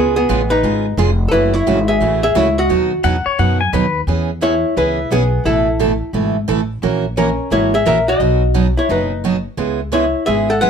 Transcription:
Already playing: C#2 C#3 G#3 B3 F4 G#4
0.16 B3 G#4
0.29 A1 C#3 G#3 B3 F4 G#4
0.50 D#4 B4
0.63 G#1 C#3 G#3 B3 F4 G#4
0.97 F1 C#3 G#3 B3 F4 G#4
1.28 E4 A4 B4
1.32 F#1 C#3 E3 A3 C#4 F#4
1.53 E4 C#5
1.67 G#1 C#3 E3 A3 C#4 F#4
1.88 G#4 E5
2.01 A1 C#3 E3 A3 C#4 F#4
2.23 G#4 E5
2.35 C#2 C#3 E3 A3 C#4 E4 F#4 C#5
2.58 F#4 D#5
2.69 D#2 B2 F#3 B3 D#4 F#4
3.03 E2 B2 F#3 B3 D#4 F#4 F#5
3.26 C#5, muted upright bass stroke
3.39 F#2 B2 F#3 B3 D#4 F#4 F#5
3.61 G#5
3.73 D#2 B2 F#3 B3 D#4 F#4 B4
4.07 E2 E3 B3 C#4 G#4
4.41 E3 B3 C#4 E4 G#4 C#5
4.76 C#2 E3 B3 C#4 E4 G#4 B4
5.11 B1 E3 B3 C#4 G#4
5.45 A1 B2 E3 A3 E4 A4
5.79 B2 E3 A3 E4 A4
6.13 G#1 B2 E3 A3 E4 A4
6.48 A1 B2 E3 A3 E4 A4
6.82 A#1 E3 A#3 C#4 F#4 A#4
7.17 E3 A#3 C#4 F#4 A#4
7.51 G#1 E3 A#3 C#4 E4 F#4 A#4 C#5
7.74 G#4 E5
7.85 A#1 E3 A#3 C#4 F#4 A#4 E5
8.08 F#4 D#5
8.20 B1 B2 F#3 B3 D#4 F#4
8.54 B2 F#3 B3 D#4 F#4
8.62 C#5
8.77 E4 C#5
8.89 F#1 B2 F#3 B3 D#4 F#4 B4
9.24 B2 F#3 B3 D#4 F#4
9.57 C#2 C#3 G#3 B3 E4 G#4
9.92 C#3 G#3 B3 E4 G#4 C#5
10.26 G#1 C#3 G#3 B3 E4 G#4 E5
10.50 A4 F#5
10.61 C#3 G#3 B3 E4 G#4 B4 F#5

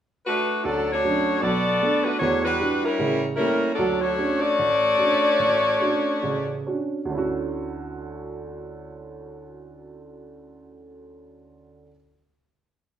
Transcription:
0.26 A3 D4 F#4 B4
0.64 D2 F#3 C#4 D4 A4
0.91 A3 D4 F#4 C#5
1.04 F#3 C#4 D4
1.41 B1 B3 F#4 A4 D5
1.82 A3 B3 D4
2.04 A3 D4 F#4 B4
2.18 E2 E3 A3 D4 F#4 C#5
2.44 G3 D4 F#4 B4
2.59 G3 D4 E4 F#4
2.85 G3 C#4 E4 A#4
2.99 A1 C#3
3.36 G3 A3 A#3 C#4 E4 G4 A#4
3.74 F#3 C#4 D4 A4
3.79 D2 F#3
4.00 A3 D4 F#4 C#5
4.18 C#4 D4 F#4
4.40 A3 F#4 C#5 D5
4.59 A1
4.97 C#4 D4 F#4
5.39 A1
5.80 C#4 D4 F#4
6.23 A1 C#3
6.66 C#4 D4 F#4
7.05 D2 D3
7.11 C#4 E4
7.18 F#4

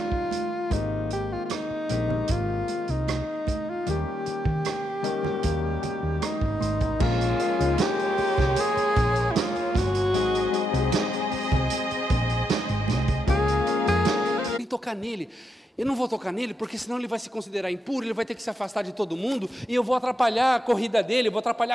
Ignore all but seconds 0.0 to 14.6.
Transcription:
Already playing: D#3 G3 A#3 C#4 D#4 F4 G4 A#4
0.12 kick
0.31 closed hi-hat, high conga
0.70 G#1 D#3 G#3 A#3 C4 D#4 G4, kick, closed hi-hat, muted conga
1.10 G4, closed hi-hat
1.33 F4
1.45 F4
1.49 cross-stick, closed hi-hat, high conga
1.54 D#4
1.70 muted fingered electric bass stroke
1.89 A#1 D#3 G#3 A#3 C4 G4, closed hi-hat, muted conga
2.08 D#3 G#3 A#3 C4 G4, low conga
2.28 G#1, kick, closed hi-hat, muted conga
2.32 F4
2.68 closed hi-hat, muted conga
2.88 C2 D#4, closed hi-hat
3.08 cross-stick, closed hi-hat, high conga
3.47 kick, closed hi-hat, high conga
3.70 F4
3.86 D#2 D#3 G3 A#3 C#4 G4, closed hi-hat, muted conga
3.91 G4
4.26 muted fingered electric bass stroke, closed hi-hat
4.45 D#3, kick
4.65 cross-stick, closed hi-hat, high conga
5.03 D#3 G3 A#3 C#4 A#4 D#5, closed hi-hat
5.23 D#3 F#3 A#3 C#4 D#4, cross-stick, low conga
5.30 G3
5.43 D#2 F5, kick, closed hi-hat, muted conga
5.82 G5, muted fingered electric bass stroke, closed hi-hat, muted conga, low conga
6.03 D#2
6.22 D#4 A#5, cross-stick, closed hi-hat, high conga
6.41 G#1, kick
6.60 G#1 C6, cross-stick, closed hi-hat, high conga
6.80 A1, kick, closed hi-hat
6.99 A#1 F3 G#3 A#3 C#4 F4 G#4 C#5, kick, crash, muted conga
7.21 closed hi-hat
7.39 F3 G#3 A#3 C#4 G#4, closed hi-hat
7.59 C#2 F3 G#3 A#3 C#4 D#4, closed hi-hat
7.78 snare, closed hi-hat, high conga
7.82 G4
7.99 closed hi-hat
8.18 muted fingered electric bass stroke, open hi-hat, muted conga
8.38 C2, kick, snare, closed hi-hat, low conga
8.56 G#4, closed hi-hat, muted conga
8.77 muted fingered electric bass stroke, closed hi-hat
8.96 A#1, kick, closed hi-hat, muted conga
9.16 closed hi-hat
9.31 E4
9.36 F4, snare, closed hi-hat, high conga
9.56 closed hi-hat, high conga
9.75 G1 F#4, kick, snare, closed hi-hat, high conga
9.95 closed hi-hat
10.13 G#1 F#3 G#3 C4 D#4 G#4 D#5, closed hi-hat, muted conga
10.35 closed hi-hat
10.52 F#3 G#3 C4 D#4 G#4, closed hi-hat
10.72 C2 F#3 G#3 C4 D#4 G4, closed hi-hat
10.80 G#4
10.92 snare, closed hi-hat, high conga
11.13 closed hi-hat
11.31 muted fingered electric bass stroke, open hi-hat, muted conga
11.52 C2, kick, closed hi-hat, low conga
11.70 closed hi-hat, muted conga
11.91 muted fingered electric bass stroke, closed hi-hat
12.10 A#1, kick, closed hi-hat, muted conga
12.29 closed hi-hat
12.49 snare, closed hi-hat, high conga
12.69 G#1, closed hi-hat, high conga
12.88 C2, snare, closed hi-hat, high conga
13.08 kick, closed hi-hat
13.27 C#2 F3 G#3 A#3 C#4 G#4 A#4 F5, kick, closed hi-hat, muted conga
13.48 closed hi-hat
13.65 F3 G#3 A#3 C#4 A#4, closed hi-hat
13.85 F2 F3 G#3 A#3 C#4 G#4 A4, closed hi-hat
13.94 A#4
14.05 snare, closed hi-hat, high conga
14.25 closed hi-hat
14.39 C5
14.44 A#4, muted fingered electric bass stroke, closed hi-hat, muted conga

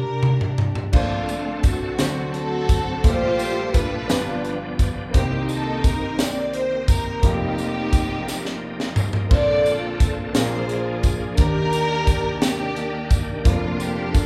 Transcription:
Already playing: D4 G4 A#4
0.23 mid tom
0.41 floor tom
0.58 floor tom
0.75 floor tom
0.92 A#1 A#2 D3 A3 C4 D4 F4 A4 C5 D5 F5, kick, crash
1.29 closed hi-hat, tambourine
1.63 A3 C4 F#4, kick, closed hi-hat, tambourine
1.98 D2 D3 F#3 C4 D4 F#4 A4 C5, snare, closed hi-hat, tambourine
2.34 C4 F#4 A4, closed hi-hat
2.69 kick, closed hi-hat, tambourine
3.03 A#1 A#2 G3 A3 D4 F4 G4 A4 C5, kick, closed hi-hat
3.09 A3
3.39 closed hi-hat, tambourine
3.74 D4 F4 B4, kick, closed hi-hat, tambourine
4.08 G1 G2 F3 B3 D4 F4 G4 B4, snare, closed hi-hat, tambourine
4.45 closed hi-hat
4.79 kick, closed hi-hat, tambourine
5.10 C2 C3 D#3 A#3 C4 D#4, closed hi-hat
5.14 A#3 D#4 G4 C5, kick
5.49 A4, closed hi-hat, tambourine
5.84 A#4, kick, closed hi-hat, tambourine
6.19 D5, snare, closed hi-hat, tambourine
6.53 C5, closed hi-hat
6.88 A#4, kick, closed hi-hat, tambourine
7.20 F1 F2 F3 A#3 C4 D#4, kick, closed hi-hat
7.24 A#3 D#4 F4 G4
7.58 closed hi-hat, tambourine
7.93 kick, closed hi-hat, tambourine
8.28 snare, tambourine
8.45 snare
8.80 snare
8.96 floor tom, tambourine
9.13 floor tom
9.29 A#1 A#2 D3 A#3 C4 D4 F4 A4 D5, kick, crash
9.66 closed hi-hat, tambourine
10.00 kick, closed hi-hat, tambourine
10.33 A#1 A#2 F3 A#3 D4 F4 G#4 A#4 C5, snare, closed hi-hat, tambourine
10.69 closed hi-hat
11.03 kick, closed hi-hat, tambourine
11.35 D#2 D#3 A#3 D4 G4 A#4, kick, closed hi-hat
11.39 D#3 G4 A#4
11.73 closed hi-hat, tambourine
12.07 kick, closed hi-hat, tambourine
12.42 A#3 D4 G4, snare, closed hi-hat, tambourine
12.76 closed hi-hat
13.10 kick, closed hi-hat, tambourine
13.44 F1 F2 D3 F3 A#3 D4 F4 D5, kick, closed hi-hat
13.80 G4, closed hi-hat, tambourine
14.14 A4, kick, closed hi-hat, tambourine

